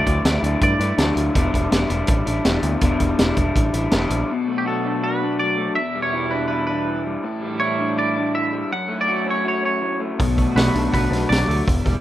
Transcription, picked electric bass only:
0.07 D2
0.25 D2
0.43 D2
0.61 G2
0.80 G2
0.98 D2
1.16 D2
1.36 E1
1.55 E1
1.71 E1
1.90 E1
2.08 A1
2.27 A1
2.45 E1
2.63 D2
2.82 E1
3.00 E1
3.20 E1
3.37 E1
3.56 A1
3.74 A1
3.92 E1
4.10 A#1
10.20 B1
10.55 B1
10.75 B1
10.94 B1
11.11 B1
11.30 B1
11.48 D2
11.68 E1
11.86 E1

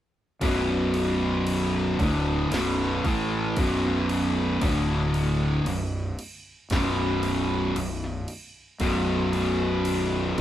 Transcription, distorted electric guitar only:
0.41 B1 F#2 B2
1.99 D2 A2 D3
2.52 B1 F#2 B2
3.05 A2 E3 A3
3.57 B1 F#2 B2
4.61 D2 A2 D3
5.67 B1 F#2
6.71 B1 F#2 B2
7.76 B1 F#2
8.80 B1 F#2 B2

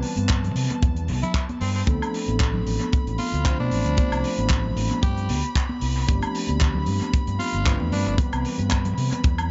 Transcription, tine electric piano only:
Already playing: E3 G3 B3 C4 B4
1.86 F3 A3 C4 D4 A4
3.45 F3 A3 C4 D4 C5
3.96 F3 A3 C4 D4 C5
6.07 F3 A3 C4 D4 G4
7.65 F3 A3 C4 D4 B4
8.17 E3 G3 B3 C4 B4

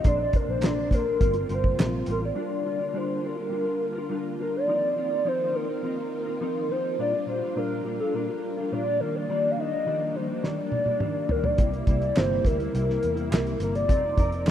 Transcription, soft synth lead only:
0.07 D5
0.21 D5
0.36 A#4
0.50 C5
0.65 D5
0.94 A#4
1.54 C5
2.12 A#4
2.25 D5
2.97 C5
3.26 A#4
4.42 A#4
4.56 D5
5.28 C5
5.55 A#4
6.72 C5
7.00 D5
7.29 C5
7.58 A#4
8.00 A4
8.15 A#4
8.73 D5
9.00 A#4
9.16 D5
9.51 F5
9.60 D#5
10.16 C5
10.45 D5
11.31 A#4
11.45 D5
12.17 C5
12.46 A#4
13.63 A#4
13.76 D5

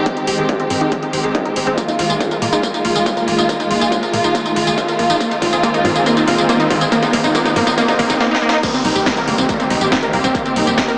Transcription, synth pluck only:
0.06 C4
0.17 D#4
0.28 G4
0.38 G#4
0.49 G4
0.60 C4
0.70 C4
0.81 D#4
0.92 C4
1.03 D#4
1.13 C4
1.24 G#4
1.35 D#4
1.45 D#4
1.56 C4
1.67 C4
1.77 A#3
1.88 D#4
1.99 F4
2.10 G#4
2.20 F4
2.31 A#4
2.42 A#3
2.53 D#4
2.63 A#3
2.74 D#4
2.85 F4
2.95 G#4
3.06 F4
3.17 A#4
3.28 A#3
3.38 D#4
3.49 A#3
3.60 D#4
3.70 F4
3.81 G#4
3.92 F4
4.03 A#4
4.13 A#3
4.24 D#4
4.35 A#3
4.46 D#4
4.56 F4
4.67 G#4
4.78 F4
4.88 A#4
4.99 A#3
5.10 D#4
5.21 A#3
5.31 D#4
5.42 F4
5.53 G#4
5.63 A#3
5.74 D#4
5.85 F4
5.96 G#4
6.06 A#3
6.17 D#4
6.28 F4
6.38 G#4
6.49 A#3
6.60 D#4
6.70 F4
6.81 G#4
6.92 A#3
7.03 D#4
7.13 A#3
7.24 D#4
7.35 A#3
7.45 D#4
7.56 A#3
7.67 D#4
7.77 A#3
7.88 D#4
7.99 A#3
8.10 D#4
8.20 A#3
8.31 D#4
8.42 A#3
8.53 D#4
8.63 A#3
8.74 C4
8.85 D#4
8.96 G4
9.06 D#4
9.17 A#4
9.28 A#3
9.38 C4
9.49 A#3
9.60 C4
9.70 D#4
9.81 G4
9.92 D#4
10.03 A#4
10.13 A#3
10.24 C4
10.35 A#3
10.45 C4
10.56 D#4
10.67 G4
10.77 D#4
10.88 A#4

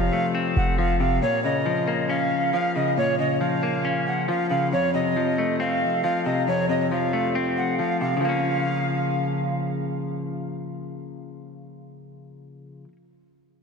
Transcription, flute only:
Already playing: F5
0.57 F#5
0.78 F5
1.01 F5
1.22 C#5
1.44 D#5
2.10 F5
2.53 F5
2.76 D#5
2.97 C#5
3.19 D#5
3.41 F5
4.07 F#5
4.29 F5
4.50 F5
4.72 C#5
4.94 D#5
5.60 F5
6.04 F5
6.25 D#5
6.48 C#5
6.70 D#5
6.92 F5
7.57 F#5
7.79 F5
8.01 F5
8.23 F5

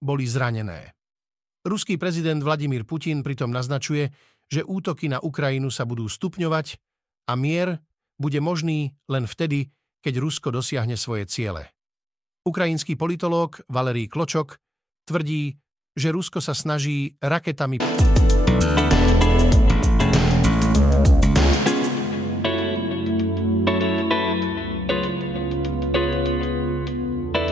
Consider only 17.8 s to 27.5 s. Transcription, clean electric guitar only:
18.77 B3 D4 E4 A4
18.90 B3 D4 E4 A4
19.21 B3 D4 E4 G#4
20.00 A3 C#4 E4 G#4
21.66 B3 C#4 F4 G#4
22.44 E4 F#4 A4 C#5
23.67 E4 F#4 A4 C#5
23.80 E4 F#4 A4 C#5
24.11 E4 F#4 A4 B4
24.89 F4 G#4 B4 C#5
25.94 F4 G#4 B4 C#5
27.35 E4 A4 B4 D5

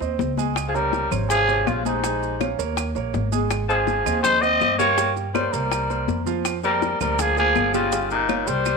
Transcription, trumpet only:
0.68 G#4
0.75 A#4
1.29 G#4
1.67 F4
1.85 D#4
3.69 G#4
4.23 C5
4.41 D#5
4.78 C#5
5.34 C5
5.52 A#4
6.65 A#4
7.01 A#4
7.20 G#4
7.38 G#4
7.75 F4
8.11 D#4
8.48 C5

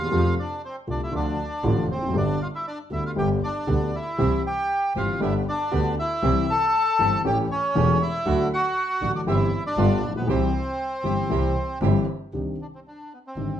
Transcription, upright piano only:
0.05 E2
0.11 F2 C3 F3 G3 A3 F4
0.87 C2 C3 G3 A3 F4
1.12 D2 D3 F3 A3 F4
1.64 A1 A2 D3 F3 A3 F4
1.96 E2
2.02 F2
2.08 F#2
2.14 G1 G2 D3 G3 B3 G4
2.90 D2 D3 G3 B3 G4
3.16 G1 G2 D3 G3 B3 G4
3.67 D2 D3 G3 B3 G4
4.18 C2 C3 E3 G3 C4 G4
4.96 G1 G2 E3 G3 C4 G4
5.20 G1 G2 D3 G3 B3 G4
5.72 D2 D3 G3 B3 G4
6.22 C2 C3 E3 G3 C4 G4
6.99 G1 G2 E3 G3 C4 G4
7.25 A1 A2 E3 A3 C#4 G4
7.75 E1 E2 E3 A3 C#4 G4
8.26 D2 D3 F#3 A3 F#4
9.01 A1 A2 D3 F#3 A3 F#4
9.27 G1 G2 E3 G3 C4 G4
9.77 G1 G2 D3 G3 B3 F4
10.09 A1
10.15 A#1
10.21 B1
10.27 C2 C3 E3 G3 C4 G4
11.04 G1 G2 E3 G3 C4 G4
11.30 C2 C3 E3 G3 C4 G4
11.82 G1 G2 E3 G3 C4 G4
12.33 C2 C3 D#3 C4 D4 G4
13.37 G1 G2 D#3 C4 D4 G4

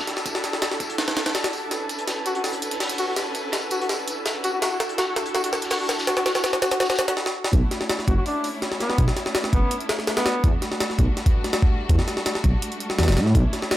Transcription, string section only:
Already playing: D4 E4 F#4 G4 A4
1.71 C#4 B4
4.62 D4 E4 F#4 G4 A4
7.53 A3 C#4 D4 E4
10.44 G3 F#4
13.35 C#4 E4

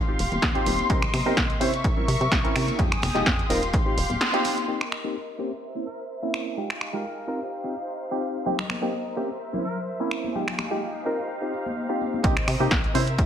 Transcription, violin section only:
Already playing: G4 F5 C6
0.90 A#4 D#5
1.61 A#4 E5 C#6
2.79 G#4 G5 D#6
3.50 G4 F5 C6
4.68 A#4 D#5 C6
5.39 A#4 C5 E5
6.57 D#4 G4 G#4 F5
7.28 D#4 C5
8.46 C4 A#4 D#5
9.17 C5 E5
10.35 D#4 G4 G#4 F5
11.06 C5
12.24 C4 A#4 D#5
12.96 E5

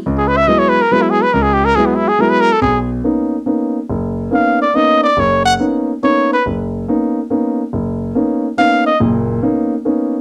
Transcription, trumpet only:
0.18 G#4
0.28 B4
0.37 E5
0.48 D#5
0.59 C#5
0.69 B4
0.82 A#4
0.92 B4
1.02 E4
1.10 G#4
1.23 B4
1.34 A#4
1.43 G#4
1.54 G4
1.65 A#4
1.76 G#4
1.86 B3
1.96 E4
2.08 G#4
2.21 A#4
2.30 B4
2.41 A#4
2.53 A4
2.62 G#4
4.34 F5
4.62 D5
4.76 D#5
5.04 D5
5.20 C#5
5.46 F#5
6.04 C#5
6.33 B4
8.59 F5
8.86 D#5

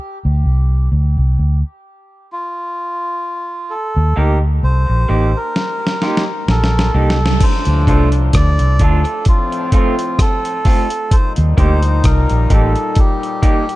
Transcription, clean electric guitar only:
4.16 A#3 D#4 G4
5.09 A#3 D#4 G4
6.02 A#3 D#4 G4
6.94 A#3 D#4 G4
7.88 A3 D4 F4
8.81 A3 D4 F4
9.73 A3 C4 F4
10.65 A3 C4 F4
11.57 A#3 D#4 G4
12.50 A#3 D#4 G4
13.42 A#3 D#4 G4

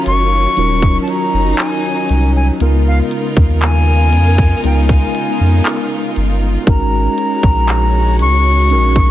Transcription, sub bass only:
0.06 F#1
0.57 D#1
1.34 F#1
2.10 C2
2.60 C#2
3.37 D#2
4.13 F2
4.64 C#2
5.40 F2
6.17 G1
6.67 G#1
7.43 A#1
8.20 C#2
8.71 A#1

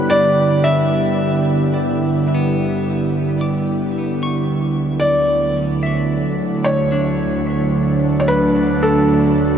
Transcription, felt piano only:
Already playing: B4
0.10 D5
0.64 E5
5.00 D5
6.64 C#5
8.20 C#5
8.28 B4
8.83 A4

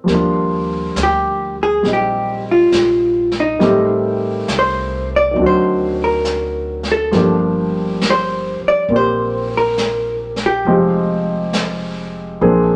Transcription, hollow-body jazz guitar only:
1.03 G4
1.63 G#4
1.93 G4
2.51 F4
3.40 D#4
4.59 C5
5.16 D5
5.46 C5
6.04 A#4
6.92 A4
8.10 C5
8.68 D5
8.96 C5
9.57 A#4
10.46 G4

